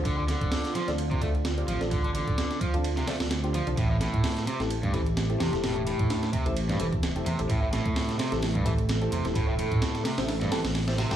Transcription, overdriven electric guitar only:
X:1
M:4/4
L:1/16
Q:"Swing 16ths" 1/4=129
K:Aphr
V:1 name="Overdriven electric guitar" clef=bass
D, D, D,4 F, z2 C, A, z3 F, z | D, D, D,4 F, z2 C, A, z3 F, z | A,, A,, A,,4 C, z2 G,, E, z3 C, z | A,, A,, A,,4 C, z2 G,, E, z3 C, z |
A,, A,, A,,4 C, z2 G,, E, z3 C, z | A,, A,, A,,4 C, z2 G,, E, z3 C, z |]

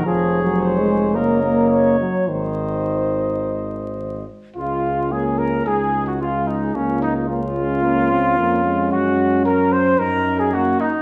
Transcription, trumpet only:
X:1
M:4/4
L:1/16
Q:1/4=110
K:Db
V:1 name="Trumpet"
d8 e8 | e12- e2 z2 | F4 A2 B2 A3 G F2 E2 | D2 E2 F12 |
G4 B2 c2 B3 A G2 E2 |]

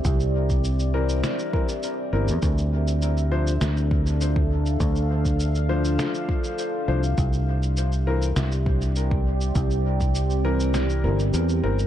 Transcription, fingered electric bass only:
X:1
M:4/4
L:1/16
Q:1/4=101
K:Cmix
V:1 name="Fingered electric bass" clef=bass
C,,8 z6 G,,, E,, | D,,8 D,,8 | D,,8 z6 C,,2 | C,,8 C,,8 |
C,,8- C,,2 G,,,2 E,,2 G,,,2 |]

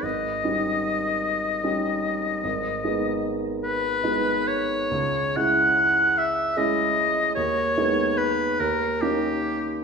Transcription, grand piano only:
X:1
M:12/8
L:1/8
Q:3/8=50
K:G#m
V:1 name="Grand piano"
G,,, [=G,CD]3 [G,CD]2 ^G,,, [^G,B,D]3 [G,B,D]2 | C,, [G,CE]3 [G,CE]2 D,, [G,B,D]2 D,, [A,CD]2 |]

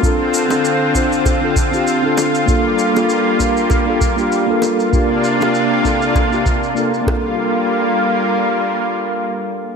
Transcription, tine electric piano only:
X:1
M:4/4
L:1/16
Q:"Swing 16ths" 1/4=98
K:Gm
V:1 name="Tine electric piano"
[CDFA]3 [CDFA]3 [CDFc]3 [CDFA] z [CDFG]2 [CDFA]3 | [B,DFA]3 [B,DFA]3 [B,DFB]3 [B,DFA] z [B,DFG]2 [B,DFA]3 | [B,DFG]3 [B,DFG]3 [B,DFA]3 [B,DFG] z2 [B,DFA] z [B,DFA]2- | [B,DFA]16 |]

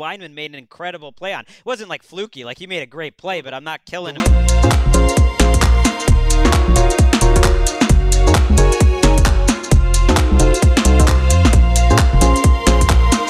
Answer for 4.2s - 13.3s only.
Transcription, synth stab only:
X:1
M:4/4
L:1/16
Q:"Swing 16ths" 1/4=132
K:Bbm
V:1 name="Synth stab"
z3 [DFAc] z2 [DFAc] z3 [DFAc] z4 z | z3 [FGBd]3 [FGBd] z3 [FGBd] [FGBd] z4 | z3 [EABd] z2 [EABd] z3 [EABd] z4 z | z3 [EG=Ac]3 [EGAc] z3 [EGAc] [EGAc] z4 |
z3 [DFAc] z2 [DFAc] z3 [DFAc] z4 z |]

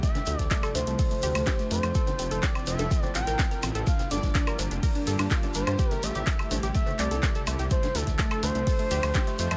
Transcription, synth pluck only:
X:1
M:4/4
L:1/16
Q:1/4=125
K:Dm
V:1 name="Synth pluck"
A, z A, A, A, A A, A, A A, G A, G A, A, A, | A C C A C C C A C C C B C B C A | D z D D D B D D B D A D F D D D | G A, A, G A, A, A, G A, A, A, A A, A A, G |
A, z A, A, A, A A, A, A A, G A, G A, A, A, |]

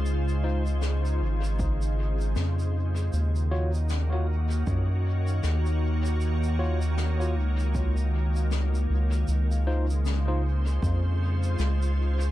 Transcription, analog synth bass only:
X:1
M:4/4
L:1/8
Q:"Swing 16ths" 1/4=78
K:Ebdor
V:1 name="Analog synth bass" clef=bass
D,,3 A,,,3 F,,2 | E,,4 G,,2 E,,2- | E,,3 D,,4 D,, | D,,4 F,,2 D,,2 |]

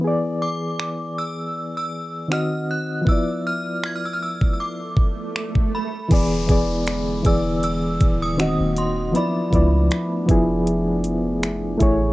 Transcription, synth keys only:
X:1
M:4/4
L:1/8
Q:"Swing 16ths" 1/4=79
K:Emix
V:1 name="Synth keys"
[E,B,Gd]6 [^D,^B,F^d]2 | [=F,B,Ed]6- [F,B,Ed] z | [E,B,Gd] [E,B,Gd] z [E,B,Gd]3 [^D,^B,F^d]2 | [=F,B,Ed] [F,B,Ed] z [F,B,EG]3 z [A,EGc] |]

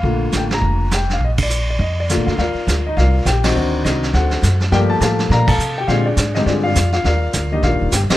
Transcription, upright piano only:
X:1
M:4/4
L:1/8
Q:"Swing" 1/4=205
K:Bb
V:1 name="Upright piano"
f2 g b3 g f | e d2 d e d2 [Ff] | [FBdf]3 [Ee] [FBdf]2 [Gg] [ce]- | [ce]2 [E^Fe]2 [FAc^f]3 z |
[Bdg] [Aa] [Afa]2 [Bdfb] [Afa]2 [Gg] | [F_Adf] [DAd]2 [Ee] [DFAd] [Fdf]2 [Ff] | [FBdf]3 [Ee] [FBdf]2 [Gg] [Ece] |]
V:2 name="Upright piano"
[D,A,B,F]4- [D,A,B,F] z3 | z6 [D,A,B,F]2 | z6 z [E,CE_G] | [E,CD^F]4- [E,CDF] z3 |
[F,A,B,G]4- [F,A,B,G] z3 | [D,_A,CG] z2 [D,A,CG]3 z2 | z3 [E,B,DG]3 z [E,A,CG] |]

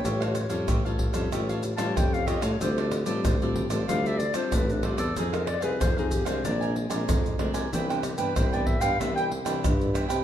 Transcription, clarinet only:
X:1
M:4/4
L:1/16
Q:1/4=94
K:C
V:1 name="Clarinet"
_d4- d z6 a g ^e _e ^c | c2 z6 f e d c B D F A | _A _B d =B c _E G c d2 z6 | z D G B c d e f e g z6 |]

